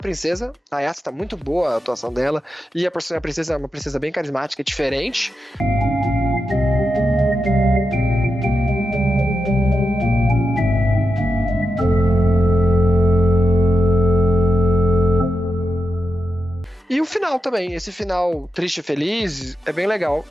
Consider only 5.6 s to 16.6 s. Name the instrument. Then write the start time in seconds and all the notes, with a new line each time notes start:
pipe organ
5.60 G#1 G#2 C4 F5
5.82 C#4
6.04 A#1 A#2 C#4
6.50 C2 C3 C4 D#5
6.97 C#2 C#3 A#3
7.20 G#3
7.46 C2 C3 G3 F5
7.93 A#1 A#2 C4 G5
8.43 C2 C3 A#3 G5
8.69 G#3
8.94 C#2 C#3 G3
9.20 F3
9.47 C2 C3 G3
9.73 G#3
10.02 A#1 A#2 A#3
10.30 C#4
10.58 G#1 G#2 C4 E5
11.18 G1 G2 A#3
11.49 G#3
11.79 F1 F2 F3 A3 C4 A4